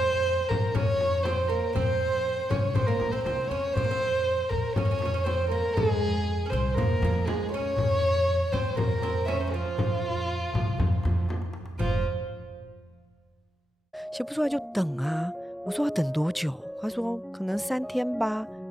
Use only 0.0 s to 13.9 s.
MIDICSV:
0, 0, Header, 1, 6, 480
1, 0, Start_track
1, 0, Key_signature, -4, "minor"
1, 0, Tempo, 502092
1, 1682, Time_signature, 4, 2, 24, 8
1, 13319, End_track
2, 0, Start_track
2, 0, Title_t, "Violin"
2, 0, Program_c, 0, 40
2, 0, Note_on_c, 0, 72, 112
2, 464, Note_on_c, 0, 70, 80
2, 479, Note_off_c, 0, 72, 0
2, 713, Note_on_c, 0, 73, 105
2, 728, Note_off_c, 0, 70, 0
2, 1173, Note_on_c, 0, 72, 86
2, 1187, Note_off_c, 0, 73, 0
2, 1417, Note_on_c, 0, 70, 80
2, 1431, Note_off_c, 0, 72, 0
2, 1669, Note_off_c, 0, 70, 0
2, 1674, Note_on_c, 0, 72, 100
2, 2384, Note_on_c, 0, 73, 78
2, 2398, Note_off_c, 0, 72, 0
2, 2621, Note_on_c, 0, 72, 77
2, 2635, Note_off_c, 0, 73, 0
2, 2737, Note_on_c, 0, 70, 81
2, 2751, Note_off_c, 0, 72, 0
2, 2974, Note_on_c, 0, 72, 78
2, 2989, Note_off_c, 0, 70, 0
2, 3080, Note_off_c, 0, 72, 0
2, 3086, Note_on_c, 0, 72, 76
2, 3320, Note_on_c, 0, 73, 87
2, 3335, Note_off_c, 0, 72, 0
2, 3567, Note_on_c, 0, 72, 99
2, 3581, Note_off_c, 0, 73, 0
2, 4290, Note_on_c, 0, 70, 75
2, 4305, Note_off_c, 0, 72, 0
2, 4522, Note_on_c, 0, 73, 90
2, 4536, Note_off_c, 0, 70, 0
2, 5004, Note_on_c, 0, 72, 81
2, 5019, Note_off_c, 0, 73, 0
2, 5243, Note_off_c, 0, 72, 0
2, 5248, Note_on_c, 0, 70, 82
2, 5484, Note_on_c, 0, 68, 95
2, 5498, Note_off_c, 0, 70, 0
2, 6210, Note_on_c, 0, 72, 73
2, 6224, Note_off_c, 0, 68, 0
2, 6446, Note_on_c, 0, 70, 80
2, 6461, Note_off_c, 0, 72, 0
2, 6933, Note_on_c, 0, 68, 70
2, 6947, Note_off_c, 0, 70, 0
2, 7173, Note_off_c, 0, 68, 0
2, 7178, Note_on_c, 0, 73, 103
2, 8139, Note_on_c, 0, 72, 78
2, 8154, Note_off_c, 0, 73, 0
2, 8370, Note_on_c, 0, 70, 84
2, 8384, Note_off_c, 0, 72, 0
2, 8843, Note_on_c, 0, 76, 63
2, 8857, Note_on_c, 0, 73, 81
2, 8858, Note_off_c, 0, 70, 0
2, 8871, Note_off_c, 0, 76, 0
2, 8986, Note_on_c, 0, 72, 76
2, 9000, Note_off_c, 0, 73, 0
2, 9104, Note_on_c, 0, 65, 82
2, 9118, Note_off_c, 0, 72, 0
2, 10791, Note_off_c, 0, 65, 0
2, 11273, Note_on_c, 0, 65, 74
2, 11499, Note_off_c, 0, 65, 0
2, 13319, End_track
3, 0, Start_track
3, 0, Title_t, "Oud"
3, 0, Program_c, 1, 24
3, 0, Note_on_c, 1, 60, 82
3, 710, Note_off_c, 1, 60, 0
3, 714, Note_on_c, 1, 61, 72
3, 1196, Note_off_c, 1, 61, 0
3, 1200, Note_on_c, 1, 60, 75
3, 1430, Note_on_c, 1, 58, 64
3, 1448, Note_off_c, 1, 60, 0
3, 1679, Note_on_c, 1, 60, 73
3, 1683, Note_off_c, 1, 58, 0
3, 2392, Note_off_c, 1, 60, 0
3, 2396, Note_on_c, 1, 61, 64
3, 2629, Note_off_c, 1, 61, 0
3, 2633, Note_on_c, 1, 60, 68
3, 2753, Note_on_c, 1, 58, 70
3, 2760, Note_off_c, 1, 60, 0
3, 2989, Note_on_c, 1, 60, 65
3, 3004, Note_off_c, 1, 58, 0
3, 3109, Note_off_c, 1, 60, 0
3, 3121, Note_on_c, 1, 60, 65
3, 3343, Note_off_c, 1, 60, 0
3, 3357, Note_on_c, 1, 61, 70
3, 3602, Note_off_c, 1, 61, 0
3, 3606, Note_on_c, 1, 60, 69
3, 3665, Note_off_c, 1, 60, 0
3, 3673, Note_on_c, 1, 58, 55
3, 3736, Note_off_c, 1, 58, 0
3, 3737, Note_on_c, 1, 60, 73
3, 4522, Note_off_c, 1, 60, 0
3, 4564, Note_on_c, 1, 61, 68
3, 4627, Note_off_c, 1, 61, 0
3, 4638, Note_on_c, 1, 61, 51
3, 4683, Note_off_c, 1, 61, 0
3, 4694, Note_on_c, 1, 61, 58
3, 4756, Note_off_c, 1, 61, 0
3, 4767, Note_on_c, 1, 61, 51
3, 4821, Note_off_c, 1, 61, 0
3, 4832, Note_on_c, 1, 61, 63
3, 4904, Note_off_c, 1, 61, 0
3, 4915, Note_on_c, 1, 61, 55
3, 4989, Note_off_c, 1, 61, 0
3, 5030, Note_on_c, 1, 60, 75
3, 5272, Note_on_c, 1, 58, 61
3, 5281, Note_off_c, 1, 60, 0
3, 5512, Note_off_c, 1, 58, 0
3, 5515, Note_on_c, 1, 56, 64
3, 6174, Note_on_c, 1, 61, 56
3, 6196, Note_off_c, 1, 56, 0
3, 6236, Note_off_c, 1, 61, 0
3, 6243, Note_on_c, 1, 60, 73
3, 6482, Note_on_c, 1, 58, 71
3, 6487, Note_off_c, 1, 60, 0
3, 6723, Note_off_c, 1, 58, 0
3, 6735, Note_on_c, 1, 58, 70
3, 6949, Note_off_c, 1, 58, 0
3, 6953, Note_on_c, 1, 56, 69
3, 7178, Note_off_c, 1, 56, 0
3, 7208, Note_on_c, 1, 61, 74
3, 8154, Note_off_c, 1, 61, 0
3, 8158, Note_on_c, 1, 60, 71
3, 8385, Note_on_c, 1, 58, 62
3, 8404, Note_off_c, 1, 60, 0
3, 8633, Note_on_c, 1, 60, 65
3, 8638, Note_off_c, 1, 58, 0
3, 8869, Note_off_c, 1, 60, 0
3, 8873, Note_on_c, 1, 61, 75
3, 9120, Note_on_c, 1, 53, 59
3, 9122, Note_off_c, 1, 61, 0
3, 10761, Note_off_c, 1, 53, 0
3, 11274, Note_on_c, 1, 53, 78
3, 11499, Note_off_c, 1, 53, 0
3, 13319, End_track
4, 0, Start_track
4, 0, Title_t, "Upright bass"
4, 0, Program_c, 2, 32
4, 0, Note_on_c, 2, 41, 92
4, 365, Note_off_c, 2, 41, 0
4, 485, Note_on_c, 2, 41, 93
4, 584, Note_off_c, 2, 41, 0
4, 713, Note_on_c, 2, 41, 88
4, 1521, Note_off_c, 2, 41, 0
4, 1680, Note_on_c, 2, 41, 74
4, 2283, Note_off_c, 2, 41, 0
4, 2405, Note_on_c, 2, 36, 80
4, 2604, Note_off_c, 2, 36, 0
4, 2634, Note_on_c, 2, 41, 75
4, 2838, Note_off_c, 2, 41, 0
4, 2877, Note_on_c, 2, 34, 77
4, 3094, Note_off_c, 2, 34, 0
4, 3115, Note_on_c, 2, 36, 67
4, 3333, Note_off_c, 2, 36, 0
4, 3349, Note_on_c, 2, 40, 70
4, 3570, Note_off_c, 2, 40, 0
4, 3590, Note_on_c, 2, 41, 85
4, 4197, Note_off_c, 2, 41, 0
4, 4318, Note_on_c, 2, 41, 80
4, 4419, Note_off_c, 2, 41, 0
4, 4554, Note_on_c, 2, 41, 97
4, 5359, Note_off_c, 2, 41, 0
4, 5516, Note_on_c, 2, 41, 80
4, 6119, Note_off_c, 2, 41, 0
4, 6231, Note_on_c, 2, 36, 81
4, 6434, Note_off_c, 2, 36, 0
4, 6473, Note_on_c, 2, 41, 87
4, 6675, Note_off_c, 2, 41, 0
4, 6712, Note_on_c, 2, 41, 105
4, 6915, Note_off_c, 2, 41, 0
4, 7439, Note_on_c, 2, 41, 89
4, 8041, Note_off_c, 2, 41, 0
4, 8158, Note_on_c, 2, 41, 78
4, 8257, Note_off_c, 2, 41, 0
4, 8396, Note_on_c, 2, 41, 83
4, 9200, Note_off_c, 2, 41, 0
4, 9360, Note_on_c, 2, 41, 82
4, 9962, Note_off_c, 2, 41, 0
4, 10077, Note_on_c, 2, 36, 72
4, 10278, Note_off_c, 2, 36, 0
4, 10318, Note_on_c, 2, 41, 82
4, 10519, Note_off_c, 2, 41, 0
4, 10563, Note_on_c, 2, 41, 89
4, 10762, Note_off_c, 2, 41, 0
4, 11279, Note_on_c, 2, 29, 78
4, 11502, Note_off_c, 2, 29, 0
4, 13319, End_track
5, 0, Start_track
5, 0, Title_t, "Darbuka"
5, 232, Note_on_c, 9, 62, 29
5, 327, Note_off_c, 9, 62, 0
5, 480, Note_on_c, 9, 64, 85
5, 576, Note_off_c, 9, 64, 0
5, 603, Note_on_c, 9, 62, 26
5, 699, Note_off_c, 9, 62, 0
5, 721, Note_on_c, 9, 64, 87
5, 817, Note_off_c, 9, 64, 0
5, 1194, Note_on_c, 9, 63, 70
5, 1290, Note_off_c, 9, 63, 0
5, 1315, Note_on_c, 9, 62, 27
5, 1410, Note_off_c, 9, 62, 0
5, 1435, Note_on_c, 9, 62, 23
5, 1531, Note_off_c, 9, 62, 0
5, 1670, Note_on_c, 9, 64, 90
5, 1766, Note_off_c, 9, 64, 0
5, 1794, Note_on_c, 9, 62, 24
5, 1889, Note_off_c, 9, 62, 0
5, 1911, Note_on_c, 9, 62, 26
5, 2007, Note_off_c, 9, 62, 0
5, 2154, Note_on_c, 9, 62, 27
5, 2250, Note_off_c, 9, 62, 0
5, 2273, Note_on_c, 9, 62, 23
5, 2369, Note_off_c, 9, 62, 0
5, 2390, Note_on_c, 9, 64, 74
5, 2486, Note_off_c, 9, 64, 0
5, 2509, Note_on_c, 9, 62, 27
5, 2605, Note_off_c, 9, 62, 0
5, 2625, Note_on_c, 9, 64, 85
5, 2720, Note_off_c, 9, 64, 0
5, 2866, Note_on_c, 9, 63, 64
5, 2961, Note_off_c, 9, 63, 0
5, 3105, Note_on_c, 9, 63, 57
5, 3201, Note_off_c, 9, 63, 0
5, 3232, Note_on_c, 9, 62, 24
5, 3327, Note_off_c, 9, 62, 0
5, 3591, Note_on_c, 9, 64, 84
5, 3687, Note_off_c, 9, 64, 0
5, 4073, Note_on_c, 9, 62, 23
5, 4169, Note_off_c, 9, 62, 0
5, 4189, Note_on_c, 9, 62, 21
5, 4285, Note_off_c, 9, 62, 0
5, 4306, Note_on_c, 9, 64, 79
5, 4402, Note_off_c, 9, 64, 0
5, 4427, Note_on_c, 9, 62, 23
5, 4522, Note_off_c, 9, 62, 0
5, 4552, Note_on_c, 9, 64, 85
5, 4648, Note_off_c, 9, 64, 0
5, 4789, Note_on_c, 9, 63, 64
5, 4885, Note_off_c, 9, 63, 0
5, 5029, Note_on_c, 9, 63, 57
5, 5124, Note_off_c, 9, 63, 0
5, 5146, Note_on_c, 9, 62, 21
5, 5242, Note_off_c, 9, 62, 0
5, 5510, Note_on_c, 9, 64, 87
5, 5606, Note_off_c, 9, 64, 0
5, 5992, Note_on_c, 9, 62, 23
5, 6088, Note_off_c, 9, 62, 0
5, 6110, Note_on_c, 9, 62, 24
5, 6205, Note_off_c, 9, 62, 0
5, 6228, Note_on_c, 9, 64, 82
5, 6323, Note_off_c, 9, 64, 0
5, 6347, Note_on_c, 9, 62, 24
5, 6443, Note_off_c, 9, 62, 0
5, 6471, Note_on_c, 9, 64, 92
5, 6567, Note_off_c, 9, 64, 0
5, 6717, Note_on_c, 9, 63, 72
5, 6813, Note_off_c, 9, 63, 0
5, 6963, Note_on_c, 9, 63, 64
5, 7059, Note_off_c, 9, 63, 0
5, 7075, Note_on_c, 9, 62, 23
5, 7171, Note_off_c, 9, 62, 0
5, 7186, Note_on_c, 9, 62, 24
5, 7282, Note_off_c, 9, 62, 0
5, 7423, Note_on_c, 9, 64, 84
5, 7519, Note_off_c, 9, 64, 0
5, 7912, Note_on_c, 9, 62, 23
5, 8007, Note_off_c, 9, 62, 0
5, 8032, Note_on_c, 9, 62, 22
5, 8128, Note_off_c, 9, 62, 0
5, 8146, Note_on_c, 9, 64, 68
5, 8241, Note_off_c, 9, 64, 0
5, 8388, Note_on_c, 9, 64, 91
5, 8483, Note_off_c, 9, 64, 0
5, 8627, Note_on_c, 9, 63, 71
5, 8722, Note_off_c, 9, 63, 0
5, 8871, Note_on_c, 9, 63, 69
5, 8967, Note_off_c, 9, 63, 0
5, 9112, Note_on_c, 9, 62, 26
5, 9208, Note_off_c, 9, 62, 0
5, 9350, Note_on_c, 9, 64, 85
5, 9445, Note_off_c, 9, 64, 0
5, 9834, Note_on_c, 9, 62, 25
5, 9930, Note_off_c, 9, 62, 0
5, 9958, Note_on_c, 9, 62, 23
5, 10053, Note_off_c, 9, 62, 0
5, 10069, Note_on_c, 9, 64, 72
5, 10165, Note_off_c, 9, 64, 0
5, 10189, Note_on_c, 9, 62, 22
5, 10284, Note_off_c, 9, 62, 0
5, 10307, Note_on_c, 9, 64, 78
5, 10403, Note_off_c, 9, 64, 0
5, 10550, Note_on_c, 9, 63, 64
5, 10645, Note_off_c, 9, 63, 0
5, 10792, Note_on_c, 9, 63, 52
5, 10888, Note_off_c, 9, 63, 0
5, 10915, Note_on_c, 9, 62, 58
5, 11011, Note_off_c, 9, 62, 0
5, 11027, Note_on_c, 9, 63, 67
5, 11123, Note_off_c, 9, 63, 0
5, 11143, Note_on_c, 9, 62, 68
5, 11239, Note_off_c, 9, 62, 0
5, 11267, Note_on_c, 9, 64, 74
5, 11363, Note_off_c, 9, 64, 0
5, 13319, End_track
6, 0, Start_track
6, 0, Title_t, "Frame drum"
6, 486, Note_on_c, 9, 64, 81
6, 582, Note_off_c, 9, 64, 0
6, 721, Note_on_c, 9, 64, 78
6, 817, Note_off_c, 9, 64, 0
6, 963, Note_on_c, 9, 64, 57
6, 1059, Note_off_c, 9, 64, 0
6, 1197, Note_on_c, 9, 64, 66
6, 1293, Note_off_c, 9, 64, 0
6, 1676, Note_on_c, 9, 64, 76
6, 1772, Note_off_c, 9, 64, 0
6, 2397, Note_on_c, 9, 64, 78
6, 2493, Note_off_c, 9, 64, 0
6, 2634, Note_on_c, 9, 64, 81
6, 2729, Note_off_c, 9, 64, 0
6, 2880, Note_on_c, 9, 64, 55
6, 2976, Note_off_c, 9, 64, 0
6, 3116, Note_on_c, 9, 64, 59
6, 3211, Note_off_c, 9, 64, 0
6, 3600, Note_on_c, 9, 64, 75
6, 3695, Note_off_c, 9, 64, 0
6, 4551, Note_on_c, 9, 64, 89
6, 4646, Note_off_c, 9, 64, 0
6, 4800, Note_on_c, 9, 64, 61
6, 4895, Note_off_c, 9, 64, 0
6, 5040, Note_on_c, 9, 64, 64
6, 5135, Note_off_c, 9, 64, 0
6, 5520, Note_on_c, 9, 64, 89
6, 5616, Note_off_c, 9, 64, 0
6, 6481, Note_on_c, 9, 64, 80
6, 6577, Note_off_c, 9, 64, 0
6, 6718, Note_on_c, 9, 64, 63
6, 6814, Note_off_c, 9, 64, 0
6, 6958, Note_on_c, 9, 64, 73
6, 7053, Note_off_c, 9, 64, 0
6, 7440, Note_on_c, 9, 64, 72
6, 7536, Note_off_c, 9, 64, 0
6, 8152, Note_on_c, 9, 64, 73
6, 8247, Note_off_c, 9, 64, 0
6, 8394, Note_on_c, 9, 64, 81
6, 8489, Note_off_c, 9, 64, 0
6, 8638, Note_on_c, 9, 64, 56
6, 8734, Note_off_c, 9, 64, 0
6, 8877, Note_on_c, 9, 64, 61
6, 8973, Note_off_c, 9, 64, 0
6, 9357, Note_on_c, 9, 64, 86
6, 9452, Note_off_c, 9, 64, 0
6, 10085, Note_on_c, 9, 64, 83
6, 10181, Note_off_c, 9, 64, 0
6, 10321, Note_on_c, 9, 64, 80
6, 10417, Note_off_c, 9, 64, 0
6, 10566, Note_on_c, 9, 64, 60
6, 10662, Note_off_c, 9, 64, 0
6, 10805, Note_on_c, 9, 64, 68
6, 10901, Note_off_c, 9, 64, 0
6, 11285, Note_on_c, 9, 64, 66
6, 11380, Note_off_c, 9, 64, 0
6, 13319, End_track
0, 0, End_of_file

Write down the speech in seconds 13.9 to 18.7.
写不出来就等啊。我说要等多久？他说可能三天吧，